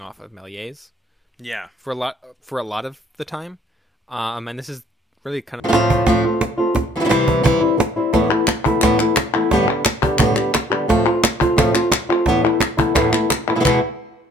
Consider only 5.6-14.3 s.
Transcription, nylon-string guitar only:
5.64 5.67 F3 medium
5.64 5.67 A3 medium
5.64 5.68 C4 medium
5.64 5.68 F4 medium
5.68 5.72 F3 medium
5.68 5.72 A3 medium
5.68 5.73 C4 medium
5.68 5.73 F4 medium
5.73 6.06 A2 loud
5.73 6.06 F3 loud
5.73 6.06 A3 loud
5.73 6.07 C4 loud
5.73 6.07 F4 loud
6.07 6.24 A2 medium
6.07 6.24 F3 medium
6.07 6.24 A3 medium
6.07 6.24 C4 loud
6.07 6.23 F4 loud
6.24 6.42 A3 soft
6.24 6.42 C4 medium
6.24 6.41 F4 medium
6.42 muted nylon-string guitar stroke medium
6.58 6.76 A3 soft
6.58 6.75 C4 medium
6.58 6.75 F4 medium
6.75 muted nylon-string guitar stroke medium
6.96 6.99 E3 medium
6.96 6.99 G3 medium
6.96 7.00 C4 medium
6.96 7.00 E4 medium
7.00 7.03 E3 medium
7.00 7.04 G3 medium
7.00 7.05 C4 medium
7.00 7.05 E4 medium
7.05 7.08 E3 medium
7.05 7.09 G3 medium
7.05 7.09 C4 medium
7.05 7.09 E4 medium
7.09 7.42 C3 medium
7.09 7.43 E3 loud
7.09 7.43 G3 loud
7.09 7.44 C4 loud
7.09 7.44 E4 loud
7.43 7.61 C3 medium
7.43 7.61 E3 medium
7.43 7.61 G3 medium
7.43 7.60 C4 loud
7.43 7.59 E4 loud
7.61 7.77 G3 soft
7.61 7.77 C4 soft
7.61 7.78 E4 medium
7.77 muted nylon-string guitar stroke medium
7.96 8.14 G3 soft
7.96 8.13 C4 medium
7.96 8.13 E4 medium
8.13 8.30 E2 medium
8.13 8.30 A2 medium
8.13 8.30 E3 medium
8.13 8.30 A3 medium
8.13 8.29 B3 medium
8.13 8.28 E4 medium
8.30 8.47 E3 soft
8.30 8.47 A3 medium
8.30 8.47 B3 medium
8.30 8.47 E4 medium
8.48 muted nylon-string guitar stroke medium
8.66 8.82 E3 medium
8.66 8.82 A3 medium
8.66 8.82 B3 medium
8.66 8.82 E4 medium
8.82 8.99 E2 medium
8.82 8.99 A2 medium
8.82 8.99 E3 medium
8.82 9.00 A3 medium
8.82 9.00 B3 loud
8.82 8.99 E4 loud
9.00 9.16 E3 medium
9.00 9.16 A3 medium
9.00 9.16 B3 soft
9.00 9.17 E4 medium
9.17 muted nylon-string guitar stroke medium
9.34 9.52 E3 medium
9.34 9.51 A3 medium
9.34 9.51 B3 medium
9.34 9.50 E4 medium
9.51 9.68 G2 medium
9.51 9.68 A2 medium
9.51 9.68 D3 medium
9.51 9.68 G3 medium
9.51 9.68 B3 medium
9.51 9.67 G4 loud
9.68 9.85 D3 soft
9.68 9.85 G3 medium
9.68 9.85 G4 medium
9.85 muted nylon-string guitar stroke medium
10.03 10.19 D3 soft
10.03 10.19 G3 medium
10.03 10.20 B3 medium
10.03 10.19 G4 medium
10.20 10.36 G2 medium
10.20 10.37 A2 medium
10.20 10.36 D3 medium
10.20 10.36 G3 loud
10.20 10.35 B3 medium
10.20 10.34 G4 loud
10.35 10.53 D3 soft
10.35 10.53 G3 medium
10.35 10.53 B3 medium
10.35 10.53 G4 medium
10.54 muted nylon-string guitar stroke medium
10.70 10.88 D3 soft
10.70 10.88 G3 medium
10.70 10.88 B3 medium
10.70 10.88 G4 medium
10.88 11.05 A2 medium
10.88 11.06 F3 medium
10.88 11.06 A3 loud
10.88 11.05 C4 medium
10.88 11.04 F4 loud
11.05 11.22 A3 soft
11.05 11.23 C4 medium
11.05 11.22 F4 medium
11.23 muted nylon-string guitar stroke medium
11.41 11.57 A3 medium
11.41 11.57 C4 medium
11.41 11.57 F4 medium
11.57 11.74 A2 medium
11.57 11.74 F3 medium
11.57 11.75 A3 loud
11.57 11.74 C4 medium
11.57 11.73 F4 loud
11.74 11.91 A3 soft
11.74 11.91 C4 medium
11.74 11.91 F4 medium
11.92 muted nylon-string guitar stroke medium
12.09 12.27 A3 soft
12.09 12.27 C4 medium
12.09 12.26 F4 medium
12.27 12.43 E2 medium
12.27 12.44 A2 medium
12.27 12.44 E3 medium
12.27 12.43 A3 medium
12.27 12.43 B3 loud
12.27 12.43 E4 medium
12.44 12.60 E3 soft
12.44 12.60 A3 medium
12.44 12.60 B3 medium
12.44 12.60 E4 medium
12.60 muted nylon-string guitar stroke medium
12.77 12.94 E3 soft
12.77 12.95 A3 medium
12.77 12.95 B3 medium
12.77 12.95 E4 medium
12.95 13.12 E2 medium
12.95 13.12 A2 medium
12.95 13.12 E3 medium
12.95 13.12 A3 loud
12.95 13.11 B3 medium
12.95 13.11 E4 medium
13.12 13.30 E3 soft
13.12 13.30 A3 medium
13.12 13.29 B3 medium
13.12 13.29 E4 medium
13.30 muted nylon-string guitar stroke medium
13.48 13.55 E3 medium
13.48 13.55 A3 soft
13.48 13.55 B3 medium
13.48 13.55 E4 medium
13.55 13.59 B2 medium
13.55 13.59 E3 medium
13.55 13.59 G#3 medium
13.55 13.59 B3 medium
13.55 13.60 E4 medium
13.60 13.63 B2 medium
13.60 13.64 E3 medium
13.60 13.64 G#3 medium
13.60 13.64 B3 medium
13.60 13.64 E4 medium
13.64 13.78 E2 medium
13.64 13.78 B2 medium
13.64 13.79 E3 medium
13.64 13.79 G#3 medium
13.64 13.79 B3 loud
13.64 13.79 E4 medium

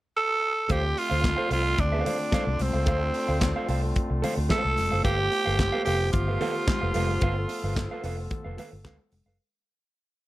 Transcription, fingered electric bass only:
0.70 0.92 D2 medium
1.11 1.34 D2 medium
1.51 1.74 C2 medium
1.79 2.01 D2 loud
2.47 2.58 C2 loud
2.60 2.72 C2 medium
2.74 2.87 C#2 medium
2.87 3.10 D2 loud
3.29 3.51 D2 medium
3.69 3.91 C2 medium
4.10 4.21 C2 medium
4.37 4.48 D2 loud
4.65 4.75 C2 medium
4.78 4.90 F1 medium
4.93 5.03 F#1 loud
5.05 5.27 G1 loud
5.47 5.69 G1 medium
5.87 6.09 F1 loud
6.14 6.36 G1 medium
6.83 6.93 F1 medium
6.95 7.10 F1 medium
7.10 7.20 F#1 medium
7.22 7.45 G1 loud
7.64 7.86 G1 medium
8.04 8.26 F1 medium
8.45 8.56 F1 medium
8.73 8.83 G1 loud
8.85 8.97 D2 medium
9.12 9.24 F1 medium
9.26 9.37 F#1 medium

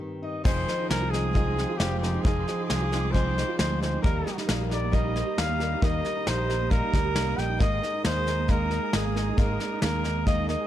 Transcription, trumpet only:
0.23 0.44 D#5 medium
0.44 0.87 C5 loud
0.89 1.12 A#4 loud
1.10 1.78 G#4 loud
1.77 1.99 G4 medium
1.99 2.23 G4 medium
2.22 2.64 G#4 loud
2.65 3.13 G#4 loud
3.11 3.58 C5 loud
3.58 3.79 C5 loud
3.82 4.02 C5 medium
4.02 4.40 A#4 medium
4.72 4.95 D5 loud
4.94 5.38 D#5 loud
5.40 5.85 F5 loud
5.83 6.29 D#5 loud
6.27 6.72 C5 loud
6.70 7.39 A#4 loud
7.38 7.60 G5 loud
7.61 8.02 D#5 loud
8.05 8.52 C5 loud
8.50 8.96 A#4 loud
8.95 9.40 G#4 medium
9.38 9.81 A#4 loud
9.81 10.23 A#4 loud
10.26 10.47 D#5 loud
10.49 10.66 D#5 loud

